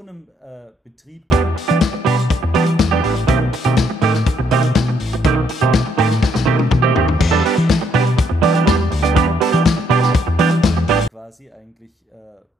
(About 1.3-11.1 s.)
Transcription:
<<
  \new Staff \with { instrumentName = "Clean electric guitar" } { \time 4/4 \key e \minor \tempo 4 = 122 <g b d' g'>16 r8 <g b d' g'>16 r8 <g b d' g'>16 r8. <g b d' g'>16 r8 <g b d' g'>16 <g b d' g'>16 r16 | <dis a c' g'>16 r8 <dis a c' g'>16 r8 <dis a c' g'>16 r8. <dis a c' g'>16 r4 r16 | <dis a c' g'>16 r8 <dis a c' g'>16 r8 <dis a c' g'>16 r8. <dis a c' g'>16 r8 <dis a c' g'>16 <dis a c' g'>16 r16 | r16 <g b d' a'>16 <g b d' g'>16 r8. <g b d' g'>16 r8. <g b d' g'>16 <g b d' g'>16 <g b d' g'>16 r8 <g b d' g'>16 |
<g b d' g'>16 r16 <g b d' a'>16 <g b d' g'>16 r8 <g b d' g'>16 <g b d' g'>16 r8 <g b d' g'>16 r8. <g b d' g'>16 r16 | }
  \new Staff \with { instrumentName = "Fingered electric bass" } { \clef bass \time 4/4 \key e \minor e,8 r16 e16 r8 b,8 r16 e,16 e8 e,8 a,,8 | b,,8 r16 b,8 r16 a,8 r16 b,,16 b,8 b,8 a,,8 | b,,8 r16 b,8 r16 a,8 r16 b,,16 b,8 b,8 dis,8 | e,8 r16 e8 r16 b,8 r16 e,16 e8 e,8 d,8 |
e,8 r16 e8 r16 b,8 r16 e,16 e8 e,8 a,,8 | }
  \new DrumStaff \with { instrumentName = "Drums" } \drummode { \time 4/4 <hh bd>8 hho16 hh16 <hh bd sn>8 hho16 hh16 <hh bd>8 hho16 hh16 <hh bd sn>8 hho16 hh16 | <hh bd>8 hho16 hh16 <hh bd sn>8 hho16 <hh sn>16 <hh bd>8 hho16 hh16 <hh bd sn>8 hho16 hh16 | <hh bd>8 hho16 hh16 <hh bd sn>8 hho16 <hh sn>16 <bd sn>16 sn8 tommh16 <bd toml>8 tomfh16 tomfh16 | <cymc bd>8 hho16 hh16 <hh bd sn>8 hho16 hh16 <hh bd>8 hho16 hh16 <hh bd sn>8 hho16 hh16 |
<hh bd>8 hho16 hh16 <hh bd sn>8 hho16 <hh sn>16 <hh bd>8 hho16 hh16 <hh bd sn>8 hho16 hh16 | }
>>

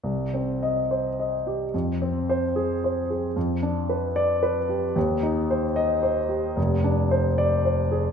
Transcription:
\new Staff \with { instrumentName = "Grand piano" } { \time 6/8 \key c \minor \tempo 4. = 74 << { r4 ees''4 r4 | r4 c''4 r4 | r4. d''4 r8 | r4. ees''4 r8 |
r4. d''4 r8 | } \\ { c,8 c'4 c''8 ees''8 g'8 | f,8 c'4 aes'8 c''8 aes'8 | f,8 d'8 b'4 b'8 g'8 | ees,8 ees'8 c''4 c''8 g'8 |
f,,8 d'8 c''4 c''8 aes'8 | } >> }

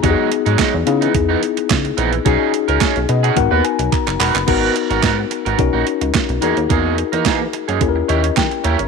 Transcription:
<<
  \new Staff \with { instrumentName = "Tine electric piano" } { \time 4/4 \key gis \minor \tempo 4 = 108 << { r1 | r4. dis''16 fis''16 fis''8 gis''8 ais''8 b''8 | r1 | r2 r8 dis''8 g''8 ais''8 | } \\ { <b dis' fis' g' gis'>4. <b dis' e' gis'>2~ <b dis' e' gis'>8 | <cis' dis' fis' gis'>2 <b dis' fis' ais'>2 | <b dis' fis' ais'>2 <cis' dis' fis' ais'>4. <dis' fis' gis' ais'>8~ | <dis' fis' gis' ais'>2 <cis' e' g' a' ais'>2 | } >> }
  \new Staff \with { instrumentName = "Clean electric guitar" } { \time 4/4 \key gis \minor <fis gis dis'>8 r16 <fis gis dis'>16 <fis gis dis'>16 r8 <e b dis'>16 r16 <e b dis'>16 r4 <e b dis'>16 r16 | <cis' dis' gis'>8 r16 <cis' dis' ais'>16 <cis' dis' gis'>16 r8 <cis' dis' gis'>16 r16 <b fis' b'>16 r4 <b fis' ais'>16 r16 | <b fis' ais'>8 r16 <b fis' ais'>16 <b fis' ais'>16 r8 <b fis' ais'>16 r16 <ais dis' fis'>16 r4 <ais dis' gis'>16 r16 | <ais dis' gis'>8 r16 <ais dis' ais'>16 <ais dis' gis'>16 r8 <ais dis' gis'>16 r8 <cis' e' g'>16 r8. <cis' e' g'>16 r16 | }
  \new Staff \with { instrumentName = "Analog synth bass" } { \clef bass \time 4/4 \key gis \minor e,16 r8 gis,16 r16 e,16 cis8 e,8 r8 cis,8 ais,,8 | b,,16 r8 cis,16 r16 b,,16 b,8 gis,,16 dis,16 r16 b,,16 r16 fis,,16 e,,16 fis,,16 | gis,,8 r16 gis,,16 gis,8 r16 gis,,16 b,,16 ais,,16 r16 cis,16 r16 b,,16 e,16 dis,16 | e,8. e,16 e8 r16 fis,16 dis,8 dis,8 dis16 r16 dis,16 g,,16 | }
  \new DrumStaff \with { instrumentName = "Drums" } \drummode { \time 4/4 <hh bd>8 hh16 hh16 <hc hh bd sn>8 hh16 hh16 <hh bd>8 hh16 hh16 <hc hh bd sn>16 hh16 hh16 hh16 | <hh bd>8 hh16 hh16 <hc hh bd sn>16 hh16 hh16 hh16 <hh bd>8 hh16 hh16 <hc hh bd>16 <hc hh>16 <hc hho>16 <hc hh>16 | <cymc hh bd>8 hh16 hh16 <hc hh bd sn>8 hh16 hh16 <hh bd>8 hh16 hh16 <hc hh bd sn>16 hh16 hh16 hh16 | <hh bd>8 hh16 hh16 <hc hh bd sn>8 hh16 hh16 <hh bd>8 hh16 hh16 <hc hh bd sn>16 hh16 hh16 hh16 | }
>>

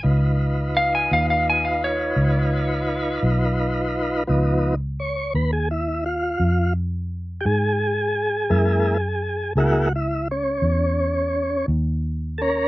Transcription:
<<
  \new Staff \with { instrumentName = "Electric slide guitar" } { \time 12/8 \key des \mixolydian \tempo 4. = 57 r4 f''16 aes''16 f''16 f''16 aes''16 f''16 des''2 r4. | r1. | r1. | }
  \new Staff \with { instrumentName = "Tonewheel organ" } { \time 12/8 \key des \mixolydian <ees' f' ces''>1. | r4 des''8 ces''16 aes'16 fes'8 f'4 r4 <g' aes'>4.~ | <g' aes'>4. ges'8 fes'8 des'2 r4 <des' a' bes'>8 | }
  \new Staff \with { instrumentName = "Tonewheel organ" } { \time 12/8 \key des \mixolydian r1. | <f ces' ees'>8 r1 r4. | <aes bes fes'>8 r4 <aes bes fes'>8 r1 | }
  \new Staff \with { instrumentName = "Fingered electric bass" } { \clef bass \time 12/8 \key des \mixolydian des,4. ees,4. des,4. ces,4. | des,4. ees,4. f,4. aes,4. | ges,4. des,4. fes,4. ees,4. | }
>>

